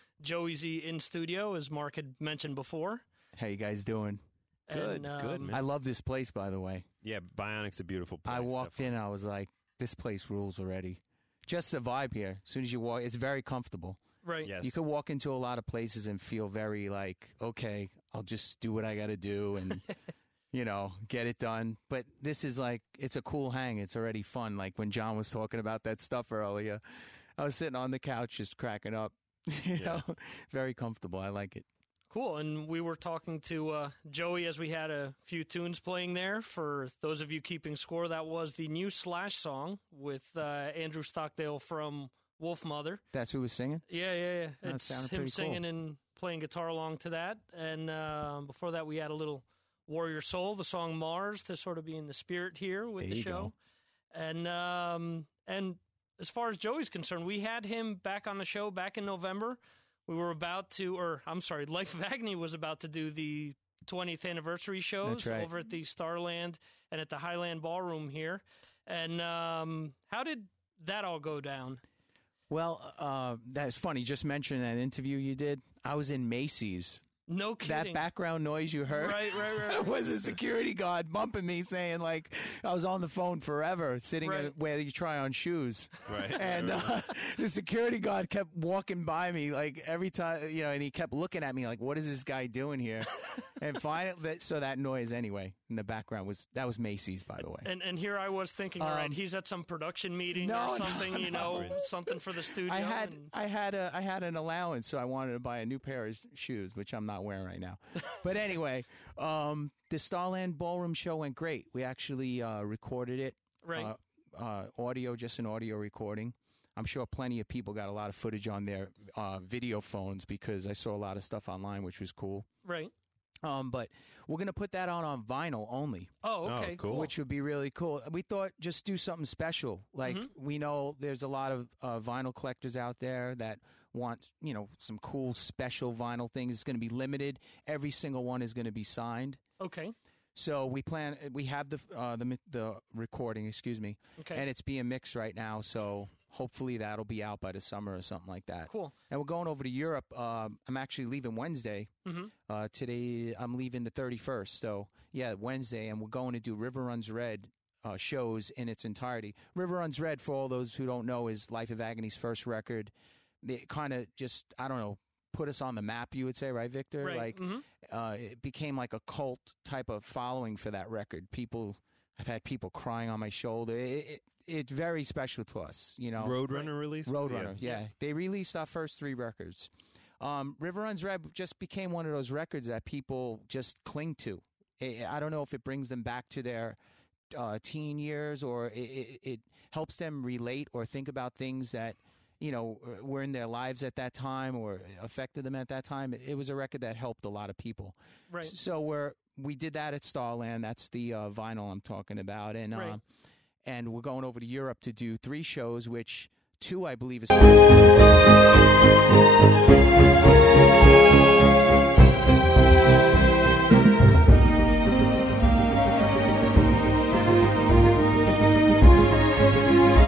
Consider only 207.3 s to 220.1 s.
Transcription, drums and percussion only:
207.41 taiko
207.70 taiko low
207.84 taiko low
207.98 taiko
208.12 taiko low
208.54 taiko
209.68 taiko
209.97 taiko low
210.11 taiko low
210.25 taiko
210.40 taiko low
210.82 taiko
211.98 taiko
212.27 taiko low
212.42 taiko low
212.56 taiko
212.70 taiko low
213.14 taiko
213.71 taiko high
213.86 taiko high
214.00 taiko low-mid
214.14 taiko low
214.28 taiko
215.43 taiko
216.56 taiko
217.69 taiko
218.82 taiko
219.95 taiko

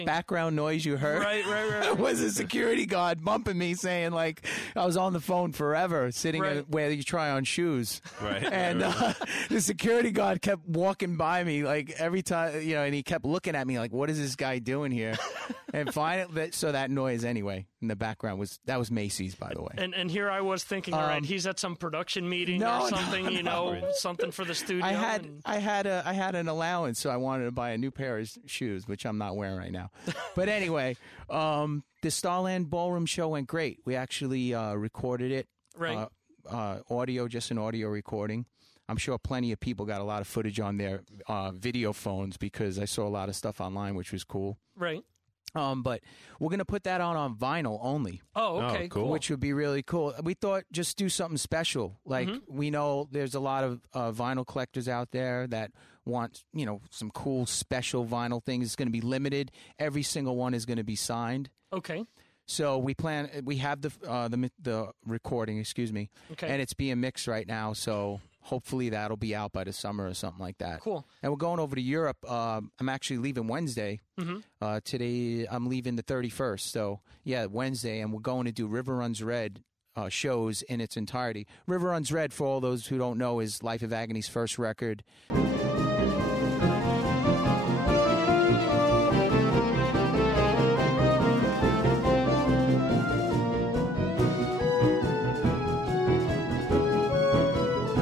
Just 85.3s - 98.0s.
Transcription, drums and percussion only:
85.34 concert bass drum, snare
85.45 snare
85.56 snare
85.77 concert bass drum, snare
86.09 snare
86.19 concert bass drum, snare
86.62 concert bass drum, snare
87.05 concert bass drum, snare
87.36 snare
87.46 concert bass drum, snare
87.56 snare
87.67 snare
87.87 concert bass drum, snare
87.98 snare
88.08 snare
88.29 concert bass drum, snare
88.60 snare
88.71 concert bass drum, snare
89.11 concert bass drum, snare, crash
89.53 concert bass drum, snare
89.84 snare
89.94 concert bass drum, snare
90.05 snare
90.15 snare
90.36 concert bass drum, snare
90.46 snare
90.58 snare
90.78 concert bass drum, snare
91.10 snare
91.20 concert bass drum, snare
91.63 concert bass drum, snare
92.05 concert bass drum, snare
92.37 snare
92.48 concert bass drum, snare
92.58 snare
92.69 snare
92.90 concert bass drum, snare
93.32 concert bass drum, snare
93.76 concert bass drum, snare
94.19 concert bass drum, snare, crash
94.40 snare
94.51 snare
94.61 concert bass drum
94.82 snare
95.04 concert bass drum, snare
95.34 snare
95.45 concert bass drum, snare
95.67 snare
95.88 concert bass drum, snare
96.19 snare
96.30 concert bass drum, snare
96.50 snare
96.60 snare
96.71 concert bass drum, snare
96.91 snare
97.02 snare
97.12 concert bass drum
97.34 snare
97.55 concert bass drum, snare
97.87 snare
97.97 concert bass drum, snare

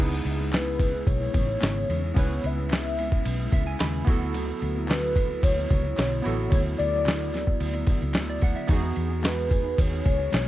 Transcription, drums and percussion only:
0.25 ride
0.53 snare, clap, ride
0.80 kick, ride
1.07 kick, ride
1.34 kick, ride
1.62 snare, clap, ride
1.90 ride
2.16 kick, ride
2.44 ride
2.70 snare, clap, ride
2.98 ride
3.12 kick
3.25 ride
3.52 kick, ride
3.79 snare, clap, ride
4.07 kick, ride
4.34 ride
4.62 ride
4.88 snare, clap, ride
5.16 kick, ride
5.43 kick, ride
5.70 kick, ride
5.97 snare, clap, ride
6.25 ride
6.52 kick, ride
6.79 ride
7.06 snare, clap, ride
7.34 snare, ride
7.47 kick
7.60 ride
7.74 ride
7.87 kick, ride
8.02 ride
8.14 snare, clap, ride
8.42 kick, ride
8.68 kick, ride
8.96 ride
9.24 snare, clap, ride
9.51 kick, ride
9.78 kick, ride
10.06 kick, ride
10.33 snare, clap, ride

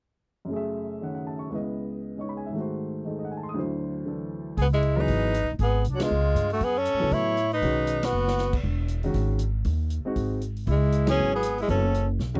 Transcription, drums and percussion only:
4.57 kick, open hi-hat
4.83 closed hi-hat
5.08 kick, open hi-hat
5.34 closed hi-hat
5.59 kick, open hi-hat
5.84 closed hi-hat
6.00 snare, ride
6.36 closed hi-hat
6.50 open hi-hat
6.61 kick, open hi-hat
6.85 closed hi-hat
7.11 kick, open hi-hat
7.37 closed hi-hat
7.52 open hi-hat
7.62 kick, open hi-hat
7.87 closed hi-hat
8.03 snare, ride
8.28 snare
8.38 snare
8.53 kick, crash
8.63 kick
8.88 closed hi-hat
9.03 open hi-hat
9.14 kick, open hi-hat
9.39 closed hi-hat
9.64 kick, open hi-hat
9.90 closed hi-hat
10.16 kick, open hi-hat
10.41 closed hi-hat
10.56 open hi-hat
10.67 kick, open hi-hat
10.92 closed hi-hat
11.07 snare, ride
11.43 closed hi-hat
11.58 open hi-hat
11.69 kick, open hi-hat
11.94 closed hi-hat
12.19 snare
12.35 floor tom

